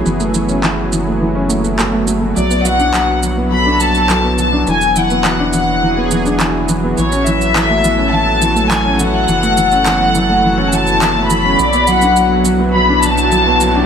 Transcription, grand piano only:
X:1
M:4/4
L:1/16
Q:1/4=104
K:Bdor
V:1 name="Grand piano" clef=bass
E, A, E, C E, z E, A, E, C A, A, A, A, A, A, | F, B, F, D F, z F, B, F, D F, z F, B, F, D | E, z E, B, E, D E, z E, B, E, D E, z E, B, | E, C E, z E, A, E, C E, z E, A, E, C E, z |
E, A, E, C E, z E, A, E, C E, z E, A, E, C | F, B, F, D F, z F, B, F, D F, z F, B, F, D |]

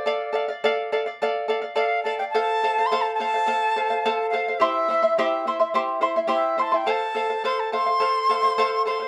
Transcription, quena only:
X:1
M:4/4
L:1/16
Q:1/4=106
K:F
V:1 name="Quena"
d2 z8 z2 f2 a g | a4 c' a a8 f2 | e4 e4 z4 e2 a g | a4 c' a c'8 c'2 |]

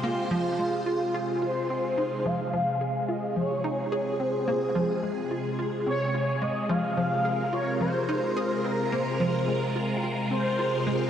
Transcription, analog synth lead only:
X:1
M:4/4
L:1/8
Q:1/4=108
K:Fm
V:1 name="Analog synth lead"
F4- F c3 | f3 e d3 c- | c2 z3 d2 e | f3 d c3 B |
c3 z2 c3 |]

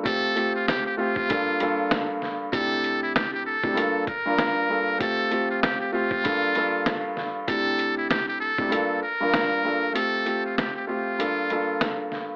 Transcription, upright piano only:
X:1
M:4/4
L:1/16
Q:"Swing 16ths" 1/4=97
K:Gdor
V:1 name="Upright piano"
[A,CFG]2 [A,CFG]4 [A,CFG]2 [G,,B,DFA]2 [G,,B,DFA]6 | [C,A,DEG]6 z [C,A,DEG] [G,,B,DFA]2 z [G,,B,DFB]3 [G,,B,DFA]2 | [A,CFG]2 [A,CFG]4 [A,CFG]2 [G,,B,DFA]2 [G,,B,DFA]6 | [C,A,DEG]6 z [C,A,DEG] [G,,B,DFA]2 z [G,,B,DFB]3 [G,,B,DFA]2 |
[A,CFG]2 [A,CFG]4 [A,CFG]2 [G,,B,DFA]2 [G,,B,DFA]6 |]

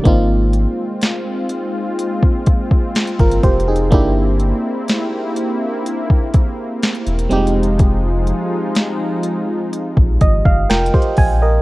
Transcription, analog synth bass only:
X:1
M:4/4
L:1/16
Q:1/4=62
K:Fdor
V:1 name="Analog synth bass" clef=bass
A,,,3 z8 z2 G,,, F,,,2 | G,,,3 z8 z2 =E,,, F,,,2- | F,,,3 z6 B,,, A,,, G,,, F,,, z B,,,2 |]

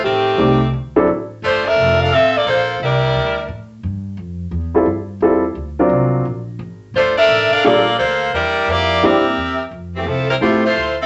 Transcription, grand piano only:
X:1
M:4/4
L:1/8
Q:"Swing" 1/4=174
K:Cmix
V:1 name="Grand piano"
z2 [G,A,C_EG] z2 [^F,CD=EA] z2 | z8 | z8 | z3 [G,CEFA] z2 [G,CEFA] z |
z [^F,CD^E^A]3 z4 | z4 [G,B,DFA] z3 | z4 [B,CDEG] z3 | [K:F] z4 [A,CEFG] z3 |]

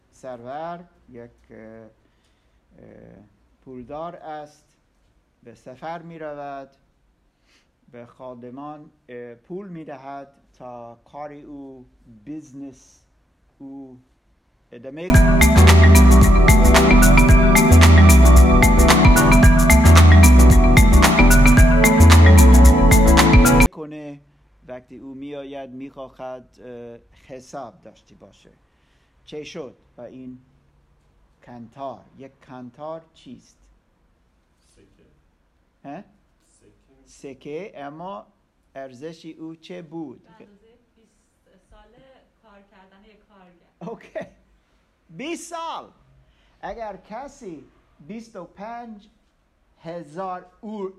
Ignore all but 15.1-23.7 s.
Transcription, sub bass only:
X:1
M:4/4
L:1/16
Q:"Swing 16ths" 1/4=112
K:Edor
V:1 name="Sub bass" clef=bass
E,,, z2 E,,3 B,,,2 z E,,, z3 E,,,2 z | E,,, z2 E,,3 B,,,2 z E,,, z3 E,,,2 z | E,,, z2 E,,3 B,,,2 z E,,, z3 E,,,2 z | E,,, z2 E,,3 B,,,2 z E,,, z3 E,,,2 z |]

